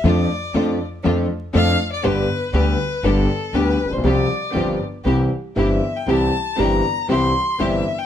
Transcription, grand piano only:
\new Staff \with { instrumentName = "Grand piano" } { \clef bass \time 4/4 \key c \mixolydian \tempo 4 = 119 <f, f a d' a'>8 r8 <f, f a d' a'>8 r8 <f, f a d' a'>8 r8 <f, f a d' a'>8 r8 | <g,, g, d g b g'>8 r8 <d, d g b g'>8 r8 <g,, g, d g b g'>8 r8 <d, d g b g'>8 r32 a,,32 bes,,32 b,,32 | <c, c f g c' g'>8 r8 <g,, g, f g c' g'>8 r8 <c, c e g c' g'>8 r8 <g,, g, e g c' g'>8 r8 | <c, c e g c' g'>8 r8 <g,, g, e g c' g'>8 r8 <c, c e g c' g'>8 r8 <g,, g, e g c' g'>8 r8 | }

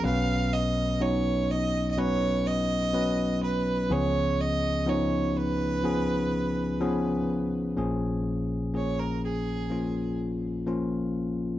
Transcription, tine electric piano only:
<<
  \new Staff \with { instrumentName = "Tine electric piano" } { \time 4/4 \key ais \phrygian \tempo 4 = 62 <fis b cis' b'>4 <fis b cis' dis'>4 <fis b cis' b'>4 <fis b cis' b'>4 | <eis b cis' gis'>4 <eis b cis' dis'>4 <eis b cis' gis'>4 <eis b cis' gis'>4 | <eis ais cis' gis'>4 <eis ais cis' gis'>4 <eis ais cis' eis'>4 <eis ais cis' eis'>4 | }
  \new Staff \with { instrumentName = "Tine electric piano" } { \clef bass \time 4/4 \key ais \phrygian <b,, b,>1 | <cis, cis>1 | <ais,, ais,>1 | }
>>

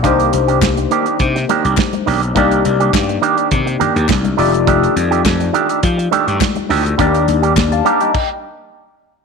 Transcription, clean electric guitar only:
\new Staff \with { instrumentName = "Clean electric guitar" } { \time 4/4 \key c \dorian \tempo 4 = 104 <ees bes d' g'>8 r16 <ees bes d' g'>16 r8 <ees bes d' g'>16 <ees bes d' g'>16 r8 <ees bes d' g'>16 <ees bes d' g'>16 r8 <ees bes d' g'>16 r16 | <ees bes d' g'>8 r16 <ees bes d' g'>16 r8 <ees bes d' g'>16 <ees bes d' g'>16 r8 <ees bes d' g'>16 <ees bes d' g'>16 r8 <ees a d' g'>16 r16 | <ees a d' g'>8 r16 <ees a d' g'>16 r8 <ees a d' g'>16 <ees a d' g'>16 r8 <ees a d' g'>16 <ees a d' g'>16 r8 <ees a d' g'>16 r16 | <g bes d' g'>8 r16 <g bes d' g'>16 r8 <g bes d' g'>16 <g bes d' g'>16 r2 | }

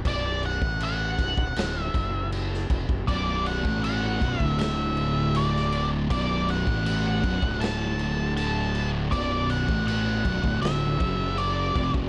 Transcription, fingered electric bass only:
\new Staff \with { instrumentName = "Fingered electric bass" } { \clef bass \time 4/4 \key b \minor \tempo 4 = 80 b,,,8. a,,8. b,,,16 d,,16 d,,8 fis,,4 eis,,16 fis,,16 | b,,,8. a,,8. b,,,16 d,,2~ d,,16 | b,,,8. a,,8. b,,,16 d,,2~ d,,16 | b,,,8. a,,8. b,,,16 d,,16 d,,8 fis,,4 eis,,16 fis,,16 | }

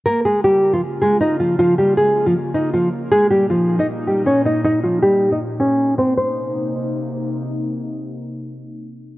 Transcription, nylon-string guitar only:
\new Staff \with { instrumentName = "Nylon-string guitar" } { \time 4/4 \key c \phrygian \tempo 4 = 157 <bes bes'>8 <aes aes'>8 <g g'>8. <f f'>16 r8 <aes aes'>8 <ees' ees''>8 <f f'>8 | <f f'>8 <g g'>8 <aes aes'>8. <f f'>16 r8 <ees' ees''>8 <f f'>8 r8 | <aes aes'>8 <g g'>8 <f f'>8. <ees' ees''>16 r8 <g g'>8 <des' des''>8 <ees' ees''>8 | <ees' ees''>8 <f f'>8 <g g'>8. <ees' ees''>16 r8 <des' des''>4 <c' c''>8 |
c''2. r4 | r1 | }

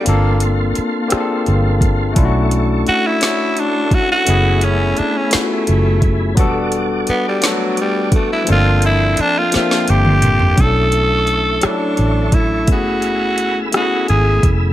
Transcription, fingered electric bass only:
\new Staff \with { instrumentName = "Fingered electric bass" } { \clef bass \time 6/8 \key b \minor \tempo 4. = 57 g,,4 r4 g,,4 | b,,4 r2 | fis,,4 r4 fis,,4 | e,,4 r2 |
g,,4 r4 g,,4 | b,,4. r8 a,,4 | fis,,2 gis,,8 eis,,8 | }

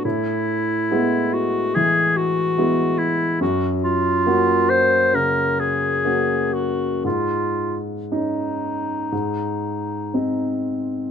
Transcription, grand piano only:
\new Staff \with { instrumentName = "Grand piano" } { \time 4/4 \key e \mixolydian \tempo 4 = 67 a,4 <gis b e'>4 e4 <gis b e'>4 | \key aes \mixolydian ges,4 <bes des' ges'>4 des4 <bes des' ges'>4 | aes,4 <des' ees'>4 aes,4 <c' ees'>4 | }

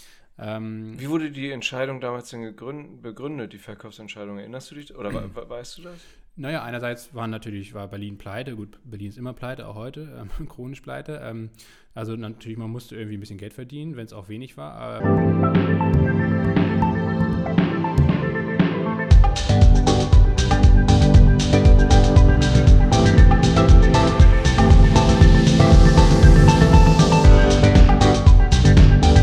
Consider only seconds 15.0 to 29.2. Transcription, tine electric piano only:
\new Staff \with { instrumentName = "Tine electric piano" } { \time 4/4 \key g \major \tempo 4 = 118 <g, e a c' g'>1~ | <g, e a c' g'>1 | r8. <d g b fis''>8. <d g b fis'>16 r4 <d g b>8. <d g b>8~ | <d g b>8. <d g b>8. <d g b>2 <e a c' g'>8~ |
<e a c' g'>8. <e a c' g'>8. <e a c' g'>16 r4 <e a c' g'>8. <e a c' g'>8~ | <e a c' g'>8. <e a c' g'>8. <e a c' g'>4~ <e a c' g'>16 <e a c' a'>8. <d g b g'>8 | <d g b fis''>8. <d g b fis''>8. <d g b fis'>16 r4 <d g b>8. <d g b>8 | }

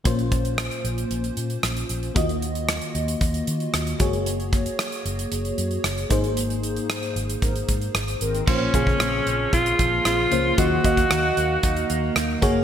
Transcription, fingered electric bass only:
\new Staff \with { instrumentName = "Fingered electric bass" } { \clef bass \time 4/4 \key bes \minor \tempo 4 = 114 bes,,4~ bes,,16 r16 bes,,8 bes,,8 bes,8 bes,,8 bes,,8 | ees,4~ ees,16 r16 ees,8 ees,8 ees8 ees,8 ges,,8~ | ges,,4~ ges,,16 r16 ges,,8 ges,,8 ges,8 ges,,8 aes,,8~ | aes,,4~ aes,,16 r16 aes,,8 aes,,8 aes,8 aes,,8 aes,,8 |
bes,,8 bes,,8 bes,,8 bes,,8 bes,,8 bes,,8 bes,,8 des,8 | ees,8 ees,8 ees,8 ees,8 ees,8 ees,8 ees,8 ges,,8 | }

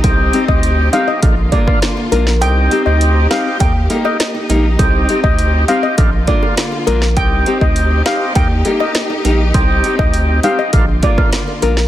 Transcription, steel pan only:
\new Staff \with { instrumentName = "Steel pan" } { \time 4/4 \key c \minor \tempo 4 = 101 r8. ees''16 r8 f''16 ees''16 r8 d''16 r8. bes'16 r16 | g''8 r16 ees''16 r8 f''16 r16 g''16 r8 ees''16 r4 | r8. ees''16 r8 f''16 ees''16 r8 d''16 r8. bes'16 r16 | g''8 r16 ees''16 r8 f''16 r16 g''16 r8 ees''16 r4 |
r8. ees''16 r8 f''16 ees''16 r8 d''16 r8. bes'16 r16 | }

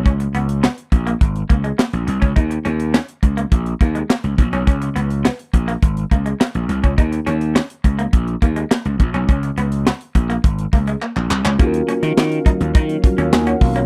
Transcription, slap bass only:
\new Staff \with { instrumentName = "Slap bass" } { \clef bass \time 4/4 \key ees \minor \tempo 4 = 104 cis,8 cis,8. r16 bes,,8 aes,,8 des,8 r16 bes,,16 c,16 des,16 | ees,8 ees,8. r16 des,8 bes,,8 ees,8 r16 des,16 bes,,16 ces,16 | cis,8 cis,8. r16 bes,,8 aes,,8 des,8 r16 bes,,16 c,16 des,16 | ees,8 ees,8. r16 des,8 bes,,8 ees,8 r16 des,16 bes,,16 ces,16 |
cis,8 cis,8. r16 bes,,8 aes,,8 des,8 r16 bes,,16 c,16 des,16 | ees,8 r16 ees16 ees8 r16 ees,16 ees8 r16 ees,16 ees,8 ces,8 | }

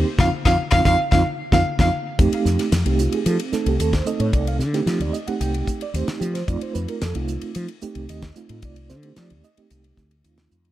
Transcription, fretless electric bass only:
\new Staff \with { instrumentName = "Fretless electric bass" } { \clef bass \time 4/4 \key f \mixolydian \tempo 4 = 112 r16 f,16 r16 f,16 r16 f,16 f,16 r16 f,16 r8 f,16 r16 f,16 r8 | f,16 r16 f,16 r16 f,16 c,8 r16 f16 r8 c,16 ees,8 r16 a,16 | c,8 d8 f16 ees,16 r8 c,8 r8 ees,16 r16 f8 | f,16 r16 f,16 r16 f,16 c,8 r16 f16 r8 c,16 ees,8 r16 a,16 |
c,8 d8 f16 ees,16 r8 c,8 d,8 ees,8 f,8 | }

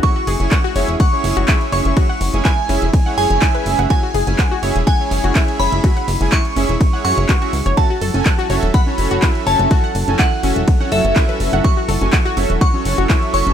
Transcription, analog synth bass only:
\new Staff \with { instrumentName = "Analog synth bass" } { \clef bass \time 4/4 \key fis \minor \tempo 4 = 124 r8 fis,,16 fis,,16 r8 fis,,16 e,,16 r8 fis,,16 fis,,16 r8 fis,,16 fis,,16 | r8 fis,,16 fis,,16 r8 fis,,16 e,,16 r8 fis,,16 fis,,16 r8 fis,,16 fis,,16 | r8 fis,,16 fis,,16 r8 fis,,16 e,,16 r8 fis,,16 fis,,16 r8 fis,,16 fis,,16 | r8 fis,,16 fis,,16 r8 fis,,16 e,,16 r8 fis,16 fis,,16 r8 cis,16 fis,,16 |
r8 fis,,16 fis,,16 r8 fis,,16 e,,16 r8 fis,,16 fis,,16 r8 fis,,16 fis,,16 | r8 fis,,16 fis,,16 r8 fis,,16 e,,16 r8 fis,,16 fis,,16 r8 fis,,16 fis,,16 | r8 fis,,16 fis,,16 r8 fis,,16 e,,16 r8 fis,,16 fis,,16 r8 fis,,16 fis,,16 | }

